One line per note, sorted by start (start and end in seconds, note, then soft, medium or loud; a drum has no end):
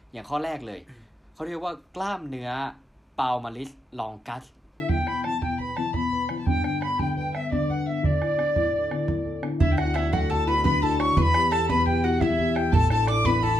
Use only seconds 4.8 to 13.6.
4.80 4.91 E5 medium
4.88 6.43 E2 medium
4.88 5.25 G5 medium
4.88 5.09 G5 loud
4.88 bodhran medium
5.07 5.24 B2 medium
5.07 5.25 B5 medium
5.07 bodhran medium
5.24 5.42 E3 soft
5.24 5.43 A5 medium
5.24 5.41 A5 medium
5.24 bodhran medium
5.41 5.93 B2 medium
5.41 5.59 G5 medium
5.41 5.58 G5 medium
5.41 bodhran medium
5.58 5.77 B4 soft
5.58 5.77 B5 medium
5.58 5.78 B5 medium
5.58 bodhran soft
5.76 5.94 E3 medium
5.76 5.95 A5 medium
5.76 5.94 A5 medium
5.76 bodhran medium
5.93 6.45 B2 medium
5.93 6.38 B5 medium
5.93 6.23 B5 loud
5.93 bodhran medium
6.12 6.29 B4 medium
6.12 bodhran soft
6.29 6.46 E3 soft
6.29 bodhran medium
6.39 6.48 A5 medium
6.46 8.00 G2 medium
6.46 6.82 G5 medium
6.46 6.63 G5 loud
6.46 bodhran medium
6.64 6.81 D3 medium
6.64 6.81 G5 medium
6.64 bodhran medium
6.81 6.99 B5 medium
6.81 7.01 B5 medium
6.81 bodhran medium
6.99 7.51 D3 medium
6.99 7.15 G5 medium
6.99 7.17 G5 medium
6.99 bodhran medium
7.17 7.34 B4 medium
7.17 7.33 G5 medium
7.17 7.37 G5 medium
7.17 bodhran soft
7.33 7.51 B3 medium
7.33 7.50 E5 medium
7.33 7.54 E5 medium
7.33 bodhran medium
7.51 8.03 D3 medium
7.51 7.71 D5 medium
7.51 7.69 D5 medium
7.51 bodhran medium
7.69 7.86 B4 medium
7.69 7.85 F#5 medium
7.69 7.88 F#5 medium
7.69 bodhran soft
7.86 8.03 B3 soft
7.86 8.05 E5 medium
7.86 8.07 E5 medium
8.03 9.56 D2 medium
8.03 9.43 D5 medium
8.03 9.44 D5 loud
8.03 bodhran medium
8.21 8.38 A2 soft
8.21 bodhran medium
8.38 8.55 D3 soft
8.38 bodhran medium
8.56 9.07 A2 medium
8.56 bodhran medium
8.74 8.90 A4 soft
8.74 bodhran soft
8.91 9.08 D3 medium
8.91 bodhran medium
9.08 9.59 A2 medium
9.08 bodhran medium
9.25 9.42 A4 medium
9.25 bodhran soft
9.42 9.59 D3 medium
9.42 bodhran medium
9.60 11.14 D2 medium
9.60 10.63 D3 medium
9.60 9.77 E4 medium
9.60 9.77 E5 loud
9.60 9.72 E5 medium
9.60 bodhran medium
9.71 9.80 G5 medium
9.77 9.94 D4 medium
9.77 9.94 E4 medium
9.77 9.94 F#4 medium
9.77 10.12 F#5 medium
9.77 9.97 F#5 loud
9.77 bodhran medium
9.94 10.27 D4 medium
9.94 10.11 E4 medium
9.94 10.27 E4 soft
9.94 10.28 F#4 medium
9.94 10.15 E5 medium
9.94 bodhran medium
10.12 11.13 A3 medium
10.12 10.29 F#4 medium
10.12 10.31 F#5 medium
10.12 10.32 F#5 medium
10.12 bodhran medium
10.29 10.46 D4 soft
10.29 10.46 E4 soft
10.29 10.46 F#4 medium
10.29 10.46 A4 medium
10.29 10.49 A5 medium
10.29 10.47 A5 loud
10.29 bodhran soft
10.47 10.81 D4 medium
10.47 10.81 E4 soft
10.47 10.81 F#4 medium
10.47 10.63 B4 medium
10.47 10.64 B5 loud
10.64 11.15 D3 medium
10.64 10.81 B4 medium
10.64 10.83 B5 loud
10.64 10.81 B5 loud
10.64 bodhran medium
10.82 10.97 D4 medium
10.82 10.97 E4 medium
10.82 10.98 F#4 medium
10.82 10.99 A4 medium
10.82 11.02 A5 medium
10.82 10.99 A5 loud
10.82 bodhran soft
10.99 11.16 D4 soft
10.99 11.16 E4 soft
10.99 11.16 F#4 medium
10.99 11.16 C#5 medium
10.99 11.18 C#6 loud
10.99 11.19 C#6 loud
10.99 bodhran medium
11.17 12.70 E2 medium
11.17 12.20 E3 medium
11.17 11.51 B4 medium
11.17 11.53 B5 loud
11.17 11.23 C#6 loud
11.17 bodhran medium
11.22 11.54 B5 loud
11.34 11.49 B3 medium
11.34 11.50 E4 soft
11.34 11.50 G4 medium
11.34 bodhran medium
11.50 11.84 B3 medium
11.50 11.85 E4 soft
11.50 11.85 G4 medium
11.50 11.69 A4 medium
11.50 11.70 A5 medium
11.50 11.69 A5 loud
11.50 bodhran medium
11.68 12.70 B2 medium
11.68 12.02 B4 medium
11.68 11.87 B5 loud
11.68 11.86 B5 loud
11.68 bodhran medium
11.86 12.01 B3 medium
11.86 12.02 E4 soft
11.86 12.02 G4 medium
11.86 12.05 G5 medium
11.86 12.06 G5 loud
11.86 bodhran soft
12.03 12.37 B3 medium
12.03 12.37 E4 medium
12.03 12.22 F#4 medium
12.03 12.38 G4 medium
12.03 12.20 F#5 medium
12.03 12.22 F#5 loud
12.20 12.72 E3 medium
12.20 12.70 E4 medium
12.20 12.56 E5 medium
12.20 12.50 E5 loud
12.20 bodhran loud
12.39 12.55 B3 medium
12.39 12.55 E4 medium
12.39 12.56 G4 medium
12.39 bodhran soft
12.55 12.73 B3 soft
12.55 12.73 E4 soft
12.55 12.73 G4 medium
12.55 12.74 G5 loud
12.55 bodhran medium
12.72 13.59 A1 medium
12.72 13.59 A3 medium
12.72 12.90 A4 medium
12.72 12.90 A5 medium
12.72 12.91 A5 loud
12.72 bodhran loud
12.90 13.07 D4 soft
12.90 13.07 E4 medium
12.90 13.08 A4 medium
12.90 13.07 A4 medium
12.90 13.07 A5 medium
12.90 13.09 A5 loud
12.90 bodhran medium
13.07 13.42 D4 medium
13.07 13.42 E4 soft
13.07 13.42 A4 medium
13.07 13.25 D5 loud
13.07 13.27 D6 loud
13.07 bodhran medium
13.25 13.59 E3 medium
13.25 13.41 B4 loud
13.25 13.59 B5 loud
13.25 13.45 B5 loud
13.25 bodhran medium
13.43 13.59 D4 medium
13.43 13.59 E4 soft
13.43 13.58 A4 medium
13.43 13.59 A4 medium
13.43 13.59 A5 loud
13.43 bodhran soft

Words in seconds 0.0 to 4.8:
อย่างข้อแรกเลยอืมเขาเรียกว่ากล้ามเนื้อเปามาลิสลองกัส